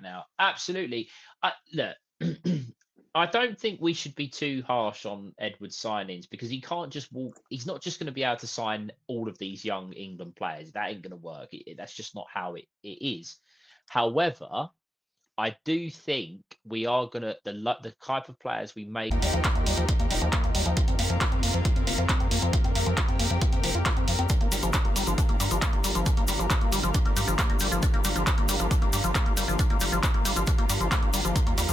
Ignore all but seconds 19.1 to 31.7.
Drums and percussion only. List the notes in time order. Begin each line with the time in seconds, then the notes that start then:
19.11 closed hi-hat
19.22 open hi-hat
19.33 closed hi-hat
19.44 kick, clap, closed hi-hat
19.55 closed hi-hat
19.66 open hi-hat
19.78 closed hi-hat
19.89 kick, closed hi-hat
20.00 closed hi-hat
20.11 open hi-hat
20.22 closed hi-hat
20.33 kick, clap, closed hi-hat
20.44 closed hi-hat
20.55 open hi-hat
20.66 closed hi-hat
20.77 kick, closed hi-hat
20.88 closed hi-hat
20.99 open hi-hat
21.10 closed hi-hat
21.21 kick, clap, closed hi-hat
21.32 closed hi-hat
21.43 open hi-hat
21.54 closed hi-hat
21.65 kick, closed hi-hat
21.76 closed hi-hat
21.87 open hi-hat
21.98 closed hi-hat
22.09 kick, clap, closed hi-hat
22.20 closed hi-hat
22.31 open hi-hat
22.42 closed hi-hat
22.53 kick, closed hi-hat
22.64 closed hi-hat
22.75 open hi-hat
22.86 closed hi-hat
22.97 kick, clap, closed hi-hat
23.08 closed hi-hat
23.19 open hi-hat
23.30 closed hi-hat
23.41 kick, closed hi-hat
23.53 closed hi-hat
23.64 open hi-hat
23.75 closed hi-hat
23.86 kick, clap, closed hi-hat
23.97 closed hi-hat
24.08 open hi-hat
24.19 closed hi-hat
24.29 kick, closed hi-hat, shaker
24.41 closed hi-hat
24.52 open hi-hat, shaker
24.63 closed hi-hat, shaker
24.73 kick, clap, closed hi-hat, shaker
24.85 closed hi-hat
24.96 open hi-hat, shaker
25.07 closed hi-hat, shaker
25.18 kick, closed hi-hat, shaker
25.29 closed hi-hat
25.40 open hi-hat, shaker
25.51 closed hi-hat, shaker
25.62 kick, clap, closed hi-hat, shaker
25.73 closed hi-hat
25.84 open hi-hat, shaker
25.95 closed hi-hat, shaker
26.06 kick, closed hi-hat, shaker
26.17 closed hi-hat
26.28 open hi-hat, shaker
26.39 closed hi-hat, shaker
26.50 kick, clap, closed hi-hat, shaker
26.61 closed hi-hat
26.72 open hi-hat, shaker
26.83 closed hi-hat, shaker
26.94 kick, closed hi-hat, shaker
27.05 closed hi-hat
27.17 open hi-hat, shaker
27.28 closed hi-hat, shaker
27.39 kick, clap, closed hi-hat, shaker
27.50 closed hi-hat
27.60 open hi-hat, shaker
27.72 closed hi-hat, shaker
27.82 kick, closed hi-hat, shaker
27.94 closed hi-hat
28.04 open hi-hat, shaker
28.16 closed hi-hat, shaker
28.27 kick, clap, closed hi-hat, shaker
28.38 closed hi-hat
28.49 open hi-hat, shaker
28.59 closed hi-hat, shaker
28.71 kick, closed hi-hat, shaker
28.82 closed hi-hat
28.93 open hi-hat, shaker
29.04 closed hi-hat, shaker
29.15 kick, clap, closed hi-hat, shaker
29.26 closed hi-hat
29.37 open hi-hat, shaker
29.48 closed hi-hat, shaker
29.59 kick, closed hi-hat, shaker
29.70 closed hi-hat
29.80 open hi-hat, shaker
29.92 closed hi-hat, shaker
30.03 kick, clap, closed hi-hat, shaker
30.14 closed hi-hat
30.25 open hi-hat, shaker
30.36 closed hi-hat, shaker
30.47 kick, closed hi-hat, shaker
30.58 closed hi-hat
30.69 open hi-hat, shaker
30.80 closed hi-hat, shaker
30.91 kick, clap, closed hi-hat, shaker
31.03 closed hi-hat
31.14 open hi-hat, shaker
31.25 closed hi-hat, shaker
31.36 kick, closed hi-hat, shaker
31.47 closed hi-hat
31.58 open hi-hat, shaker
31.69 closed hi-hat, shaker